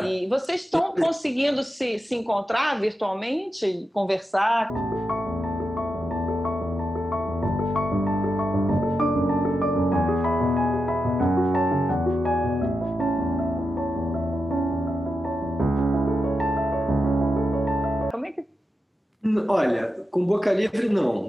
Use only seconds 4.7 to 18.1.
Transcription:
\new Staff \with { instrumentName = "Grand piano" } { \time 4/4 \key a \major \tempo 4 = 91 << { a''16 a'16 <e'' cis'''>16 e,16 a''16 a'16 <e'' cis'''>16 e,16 a''16 a'16 <e'' cis'''>16 e,16 a''16 a'16 <e'' cis'''>16 e,16 | a''16 a'16 <e'' cis'''>16 g,16 a''16 a'16 <e'' cis'''>16 g,16 a''16 a'16 <d'' d'''>16 fis,16 a''16 a'16 <d'' d'''>16 fis,16 | gis''16 gis'16 <e'' b''>16 b,16 gis''16 gis'16 <e'' b''>16 b,16 fis''16 fis'16 <cis'' a''>16 cis16 fis''16 fis'16 <d'' gis''>16 b,16 | e''16 e'16 <cis'' a''>16 e,16 e''16 e'16 <cis'' a''>16 e,16 e''16 e'16 <cis'' a''>16 e,16 e''16 e'16 <cis'' a''>16 e,16 |
r4 r16 a''8 r2 r16 | } \\ { a,,2 e,8. r4 r16 | g,,2 fis,,8 d'8. r8. | e,2 fis,4 e,4 | a,,8 cis'8. r8. e,8 cis'8. r8. |
cis,16 cis'16 e'16 a'16 cis''8 e''16 cis''16 cis,16 cis'16 e'16 a'16 cis''16 a''16 e''16 cis''16 | } >> }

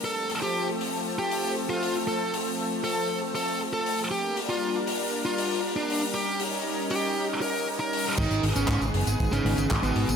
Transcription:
<<
  \new Staff \with { instrumentName = "Lead electric guitar" } { \time 4/4 \key ees \lydian \tempo 4 = 118 a'8 r16 g'8 r4 g'8. r16 f'8 r16 | a'8 r4 a'8. r16 a'8 r16 a'8 r16 | g'8 r16 f'8 r4 f'8. r16 d'8 r16 | g'8 r4 g'8. r16 bes'8 r16 bes'8 r16 |
\key gis \minor <dis dis'>8 r16 <cis cis'>8 r4 <cis cis'>8. r16 <b, b>8 r16 | }
  \new Staff \with { instrumentName = "Analog synth pad" } { \time 4/4 \key ees \lydian << { <f a'>1~ | <f a'>1 | <g bes'>1~ | <g bes'>1 |
\key gis \minor <dis gis'>1 | } \\ { <a c'>1~ | <a c'>1 | <bes d'>1 | <des' ees'>1 |
<gis b>1 | } >> }
  \new Staff \with { instrumentName = "Analog synth bass" } { \clef bass \time 4/4 \key ees \lydian r1 | r1 | r1 | r1 |
\key gis \minor gis,,16 gis,,16 gis,,16 gis,,16 gis,16 gis,,16 fis,,16 gis,,16 gis,,16 gis,,16 gis,,16 gis,,16 gis,,16 gis,,16 gis,,16 gis,,16 | }
  \new DrumStaff \with { instrumentName = "Drums" } \drummode { \time 4/4 r8 hho8 r8 hho8 r8 hho8 r8 hho8 | r8 hho8 r8 hho8 r8 hho8 r8 hho8 | r8 hho8 r8 hho8 r8 hho8 r8 hho8 | r8 hho8 r8 hho8 r8 hho8 r8 hho8 |
<cymc bd tamb>16 <hh tamb>16 hho16 <hh tamb>16 <hc hh bd tamb>16 <hh tamb>16 hho16 <hh tamb>16 <hh bd tamb>16 <hh tamb>16 hho16 <hh tamb>16 <hc hh bd tamb>16 <hh tamb>16 hho16 <hh tamb>16 | }
>>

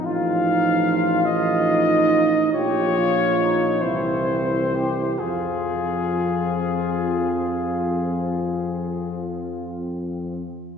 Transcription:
<<
  \new Staff \with { instrumentName = "Cornet" } { \time 12/8 \key f \minor \tempo 4. = 44 f''4. ees''4. des''4. c''4. | aes'1~ aes'8 r4. | }
  \new Staff \with { instrumentName = "Trombone section" } { \time 12/8 \key f \minor f'2. g'8 f'8 ees'8 e'8 e'8 g'8 | f'1~ f'4~ f'16 r8. | }
  \new Staff \with { instrumentName = "French horn section" } { \time 12/8 \key f \minor ees'4. ees'4. f'4. c'4. | c'1~ c'4. r8 | }
  \new Staff \with { instrumentName = "Euphonium" } { \clef bass \time 12/8 \key f \minor f4. f4 r8 f4. e4. | f1~ f4. r8 | }
  \new Staff \with { instrumentName = "Tuba" } { \clef bass \time 12/8 \key f \minor a,,2. bes,,4. c,4. | f,1~ f,4. r8 | }
>>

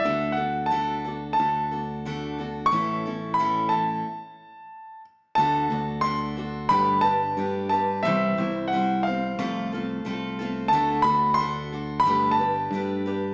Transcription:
<<
  \new Staff \with { instrumentName = "Grand piano" } { \time 4/4 \key d \mixolydian \tempo 4 = 90 e''8 fis''8 a''4 a''2 | cis'''4 b''8 a''2 r8 | a''4 c'''4 b''8 a''4 a''8 | e''4 fis''8 f''4 r4. |
a''8 b''8 c'''4 b''8 a''4. | }
  \new Staff \with { instrumentName = "Steel-string acoustic guitar" } { \time 4/4 \key d \mixolydian <d a d' fis' a'>8 <d' fis' a'>8 <d a d' fis' a'>8 <d' fis' a'>8 <a d' fis' a'>8 <d' fis' a'>8 <d a d' fis' a'>8 <d' fis' a'>8 | <a, e a cis' e' a'>8 <a cis' e' a'>8 <a, e a cis' e' a'>8 <a cis' e' a'>8 r2 | <d a d' fis' a'>8 <d' fis' a'>8 <a d' fis' a'>8 <d' fis' a'>8 <g a d' g' b'>8 <d' g' b'>8 <a d' g' b'>8 <d' g' b'>8 | <c e g c' e' c''>8 <g c' e' c''>8 <g c' e' c''>8 <g c' c''>8 <c f a c' f' a'>8 <a c' f' a'>8 <a c' f' a'>8 <a c' f' a'>8 |
<d a d' fis' a'>8 <d' fis' a'>8 <a d' fis' a'>8 <d' fis' a'>8 <g a d' g' b'>8 <d' g' b'>8 <a d' g' b'>8 <d' g' b'>8 | }
  \new Staff \with { instrumentName = "Fingered electric bass" } { \clef bass \time 4/4 \key d \mixolydian d,2 d,2 | a,,2 r2 | d,8 d,4. g,,4 g,4 | c,8 c,4. c,4 c,4 |
d,8 d,4. g,,4 g,4 | }
>>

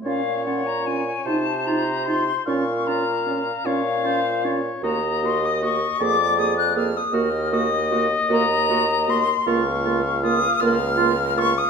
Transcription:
<<
  \new Staff \with { instrumentName = "Flute" } { \time 6/8 \key bes \minor \tempo 4. = 51 f''8 ges''16 bes''16 aes''8 a''8 bes''8 c'''8 | des'''8 bes''4 f''4. | bes''8 c'''16 ees'''16 des'''8 d'''8 ees'''16 ges'''16 f'''16 ees'''16 | f'''8 ees'''8. r16 bes''4 c'''8 |
des'''4 ees'''8 f'''4 des'''16 ees'''16 | }
  \new Staff \with { instrumentName = "Oboe" } { \time 6/8 \key bes \minor des''4. c''4. | f''4. des''8 c''8 des''8 | ees''4. d''4 r8 | ees''2. |
f''2. | }
  \new Staff \with { instrumentName = "Clarinet" } { \time 6/8 \key bes \minor f'8 f'8 f'8 f'8 f'8 f'8 | f'8 f'8 f'8 f'8 f'8 f'8 | ges'8 ges'8 ges'8 aes'8 aes'8 aes'8 | ges'8 ges'8 ges'8 ges'8 ges'8 ges'8 |
f'8 f'8 f'8 f'8 f'8 f'8 | }
  \new Staff \with { instrumentName = "French horn" } { \time 6/8 \key bes \minor des'8 des'8 des'8 ees'8 ees'8 ees'8 | des'8 des'8 des'8 des'8 des'8 des'8 | bes8 bes8 bes8 bes8 bes8 bes8 | bes8 bes8 bes8 bes8 bes8 bes8 |
bes8 bes8 bes8 bes8 bes8 bes8 | }
  \new Staff \with { instrumentName = "Bassoon" } { \clef bass \time 6/8 \key bes \minor bes,4. c4. | bes,4. bes,4. | ees,4. f,4. | ees,4. ees,4. |
des,4. des,4. | }
>>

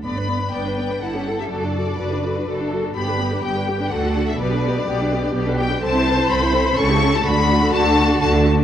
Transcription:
<<
  \new Staff \with { instrumentName = "Violin section" } { \time 3/4 \key g \major \tempo 4 = 125 b''4 g''4 fis''8. e''16 | d''2~ d''8 r8 | b''4 g''4 fis''8. e''16 | d''2~ d''8 g''8 |
a''4 b''4 cis'''8. a''16 | b''4 a''4 a''8 r8 | }
  \new Staff \with { instrumentName = "Violin section" } { \time 3/4 \key g \major r4 b'4 a'4~ | a'4 b'4 a'4 | g'2 a'4 | b'4 g'2 |
c''2 a'4 | fis'2. | }
  \new Staff \with { instrumentName = "Viola section" } { \time 3/4 \key g \major <b d''>16 <d' b'>16 <b d''>16 <d' b'>16 <b d''>16 <d' b'>16 <b d''>16 <d' b'>16 <e' a'>16 <cis' g'>16 <e' a'>16 <cis' g'>16 | <fis' a'>16 <d' fis'>16 <fis' a'>16 <d' fis'>16 <fis' a'>16 <d' fis'>16 <fis' a'>16 <d' fis'>16 <fis' a'>16 <d' fis'>16 <fis' a'>16 <d' fis'>16 | <b g'>16 <d' b'>16 <b g'>16 <d' b'>16 <b g'>16 <d' b'>16 <b g'>16 <d' b'>16 <fis' a'>16 <d' fis'>16 <fis' a'>16 <d' fis'>16 | <b g'>16 <d' b'>16 <b g'>16 <d' b'>16 <b g'>16 <d' b'>16 <b g'>16 <d' b'>16 <b g'>16 <d' b'>16 <b g'>16 <d' b'>16 |
<c' a'>16 <e' c''>16 <c' a'>16 <e' c''>16 <c' a'>16 <e' c''>16 <c' a'>16 <e' c''>16 <cis' a'>16 <e' g'>16 <cis' a'>16 <e' g'>16 | <a fis'>16 <d' a'>16 <a fis'>16 <d' a'>16 <a fis'>16 <d' a'>16 <a fis'>16 <d' a'>16 <a fis'>16 <d' a'>16 <a fis'>16 <d' a'>16 | }
  \new Staff \with { instrumentName = "Cello section" } { \clef bass \time 3/4 \key g \major g,4 g,4 g,4 | fis,4 fis,4 fis,4 | g,4 g,4 d4 | b,4 b,4 b,4 |
c4 c4 cis4 | d4 d4 d4 | }
  \new Staff \with { instrumentName = "Double bass section" } { \clef bass \time 3/4 \key g \major g,,4 g,,4 g,,4 | fis,,4 fis,,4 fis,,4 | g,,4 g,,4 d,4 | b,,4 b,,4 b,,4 |
c,4 c,4 cis,4 | d,4 d,4 d,4 | }
>>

